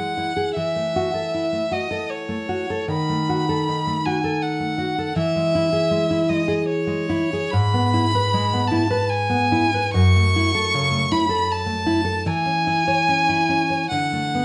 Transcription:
0.00 0.53 E3 soft
0.00 0.29 G#3 soft
0.00 0.17 G#4 soft
0.00 0.55 F#5 medium
0.17 0.36 E4 soft
0.36 0.56 G#4 soft
0.56 2.87 E3 soft
0.56 1.74 E5 medium
0.76 1.07 A3 soft
0.96 1.14 F#4 soft
1.14 1.45 A4 soft
1.34 1.64 E4 soft
1.52 1.83 A3 soft
1.71 1.90 F#4 soft
1.71 2.11 D#5 medium
1.91 2.48 A4 soft
2.10 2.91 C#5 medium
2.29 2.62 A3 soft
2.49 2.70 F#4 soft
2.70 2.91 A4 soft
2.88 5.11 D#3 soft
2.88 4.07 B5 medium
3.09 3.41 A3 soft
3.29 3.49 F#4 soft
3.49 3.79 A4 soft
3.68 3.98 D#4 soft
3.87 4.16 A3 soft
4.05 4.24 F#4 soft
4.05 4.44 G#5 medium
4.24 4.78 A4 soft
4.43 5.17 F#5 medium
4.60 4.90 A3 soft
4.78 4.98 F#4 soft
4.98 5.17 A4 soft
5.16 7.47 E3 medium
5.16 6.30 E5 medium
5.36 5.66 G#3 soft
5.55 5.72 E4 soft
5.73 6.03 G#4 soft
5.91 6.21 G#3 soft
6.11 6.41 E4 soft
6.29 6.60 G#3 soft
6.29 6.67 D#5 medium
6.48 7.09 G#4 soft
6.68 7.51 C#5 medium
6.87 7.21 G#3 soft
7.09 7.33 E4 soft
7.33 7.53 G#4 soft
7.50 9.91 G#2 medium
7.50 8.69 B5 medium
7.74 8.04 B3 soft
7.94 8.14 E4 soft
8.15 8.44 B4 medium
8.34 8.63 G#3 soft
8.53 8.82 B3 soft
8.68 8.90 E4 soft
8.68 9.11 A5 medium
8.90 9.52 B4 soft
9.10 9.93 G#5 medium
9.30 9.64 B3 soft
9.52 9.74 E4 medium
9.74 9.95 B4 soft
9.94 12.24 F#2 medium
9.94 11.13 C#6 loud
10.16 10.47 A3 soft
10.36 10.54 E4 soft
10.55 10.85 A4 medium
10.74 11.05 C#3 medium
10.91 11.23 A3 soft
11.11 11.29 E4 soft
11.11 11.53 B5 medium
11.29 11.86 A4 medium
11.51 12.29 A5 medium
11.66 11.99 A3 soft
11.86 12.04 E4 soft
12.05 12.26 A4 soft
12.26 13.87 E3 medium
12.26 13.90 G#5 loud
12.46 12.79 C#4 soft
12.67 12.87 E4 medium
12.88 13.20 C#5 soft
13.08 13.41 C#4 soft
13.29 13.62 E4 soft
13.49 13.83 C#4 soft
13.70 13.91 C#5 soft
13.91 14.45 D3 medium
13.91 14.45 F#5 medium
14.13 14.45 A3 soft
14.35 14.45 B3 soft

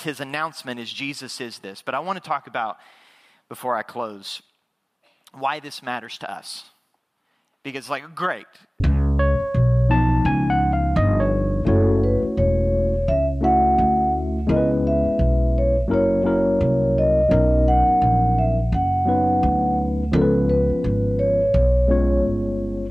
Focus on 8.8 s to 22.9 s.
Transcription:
8.83 9.37 C#2 loud
9.19 9.92 C#5 loud
9.40 muted upright bass stroke soft
9.54 10.21 B1 medium
9.89 11.62 F3 medium
9.89 11.62 B3 medium
9.89 11.62 D#4 medium
9.89 10.27 A5 loud
10.25 10.92 C#2 loud
10.25 10.50 G#5 loud
10.50 10.71 F#5 loud
10.73 10.95 F5 medium
10.96 11.63 G1 loud
10.96 11.20 D#5 medium
11.20 11.63 C#5 medium
11.65 12.20 F#1 loud
11.65 12.93 A3 medium
11.65 12.93 C#4 medium
11.65 12.94 E4 medium
11.65 12.94 F#4 medium
11.65 12.00 A4 medium
11.65 12.94 C#5 medium
12.04 12.19 B4 medium
12.23 muted upright bass stroke soft
12.37 13.04 E1 medium
12.37 13.10 C#5 medium
13.08 13.75 C#2 medium
13.08 13.24 E5 loud
13.41 14.37 A3 medium
13.41 14.38 C#4 medium
13.41 14.38 E4 medium
13.41 14.38 F#4 medium
13.41 14.39 E5 medium
13.41 14.10 F#5 medium
13.78 14.45 D2 medium
14.47 15.02 C#2 loud
14.47 15.75 G#3 medium
14.47 15.75 B3 medium
14.47 15.76 C#4 medium
14.47 15.76 E4 medium
14.47 14.57 A#4 medium
14.47 14.66 D#5 medium
14.56 15.80 B4 medium
14.87 15.58 E5 medium
15.05 muted upright bass stroke soft
15.19 15.90 B1 medium
15.58 15.73 C#5 medium
15.88 16.57 F#1 loud
15.88 16.21 F#3 medium
15.88 16.21 A#3 medium
15.88 16.21 C#4 medium
15.88 16.22 E4 medium
15.88 16.22 A#4 medium
15.94 17.01 C#5 medium
16.23 17.20 F#3 medium
16.23 17.20 A#3 medium
16.23 17.20 C#4 medium
16.23 17.21 E4 medium
16.23 17.21 A#4 medium
16.61 17.28 C2 medium
16.98 17.70 D#5 loud
17.29 17.84 B1 loud
17.29 18.57 F#3 medium
17.29 18.57 B3 medium
17.29 18.58 C#4 medium
17.29 18.58 D#4 medium
17.29 18.59 A#4 medium
17.68 18.40 F#5 loud
17.88 muted upright bass stroke soft
18.01 18.68 A#1 medium
18.38 18.54 E5 medium
18.72 19.39 F#1 medium
18.72 19.75 F#5 medium
19.05 20.02 F#3 medium
19.05 20.02 B3 medium
19.05 20.03 C#4 medium
19.05 20.03 D#4 medium
19.05 20.03 B4 medium
19.43 20.10 D2 loud
20.12 20.66 C#2 loud
20.12 21.40 F3 medium
20.12 21.40 B3 medium
20.12 21.41 C#4 medium
20.12 21.41 F4 medium
20.12 20.31 A4 medium
20.12 20.22 A#4 medium
20.22 21.45 B4 medium
20.50 21.22 B4 medium
20.70 muted upright bass stroke soft
20.84 21.51 G#1 medium
21.19 22.21 C#5 medium
21.54 22.25 B1 loud
21.88 22.84 G#3 medium
21.88 22.85 B3 medium
21.88 22.85 C#4 medium
21.88 22.85 F4 medium
21.88 22.86 C#5 medium
22.25 22.91 G1 medium

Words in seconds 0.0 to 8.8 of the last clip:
his announcement is Jesus is this. But I want to talk about, before I close, why this matters to us. Because, like, great,